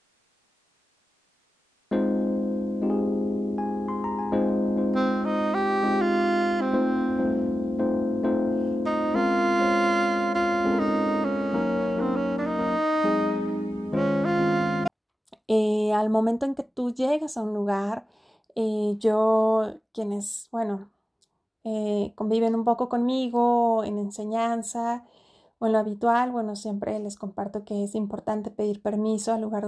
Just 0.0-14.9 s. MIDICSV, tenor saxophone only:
0, 0, Header, 1, 2, 480
1, 0, Start_track
1, 0, Key_signature, -4, "minor"
1, 0, Tempo, 600000
1, 1550, Time_signature, 4, 2, 24, 8
1, 11902, End_track
2, 0, Start_track
2, 0, Title_t, "Tenor saxophone"
2, 0, Program_c, 0, 66
2, 3962, Note_on_c, 0, 60, 73
2, 4202, Note_on_c, 0, 63, 80
2, 4214, Note_off_c, 0, 60, 0
2, 4438, Note_on_c, 0, 67, 88
2, 4450, Note_off_c, 0, 63, 0
2, 4808, Note_on_c, 0, 65, 90
2, 4820, Note_off_c, 0, 67, 0
2, 5292, Note_on_c, 0, 60, 67
2, 5304, Note_off_c, 0, 65, 0
2, 6004, Note_off_c, 0, 60, 0
2, 7087, Note_on_c, 0, 63, 80
2, 7322, Note_on_c, 0, 65, 107
2, 7334, Note_off_c, 0, 63, 0
2, 8275, Note_off_c, 0, 65, 0
2, 8279, Note_on_c, 0, 65, 90
2, 8634, Note_on_c, 0, 63, 92
2, 8646, Note_off_c, 0, 65, 0
2, 9000, Note_on_c, 0, 61, 79
2, 9012, Note_off_c, 0, 63, 0
2, 9608, Note_on_c, 0, 60, 67
2, 9620, Note_off_c, 0, 61, 0
2, 9730, Note_on_c, 0, 61, 74
2, 9742, Note_off_c, 0, 60, 0
2, 9902, Note_off_c, 0, 61, 0
2, 9907, Note_on_c, 0, 62, 55
2, 9968, Note_on_c, 0, 63, 82
2, 9980, Note_off_c, 0, 62, 0
2, 10920, Note_off_c, 0, 63, 0
2, 11157, Note_on_c, 0, 61, 79
2, 11402, Note_on_c, 0, 65, 87
2, 11414, Note_off_c, 0, 61, 0
2, 11877, Note_off_c, 0, 65, 0
2, 11902, End_track
0, 0, End_of_file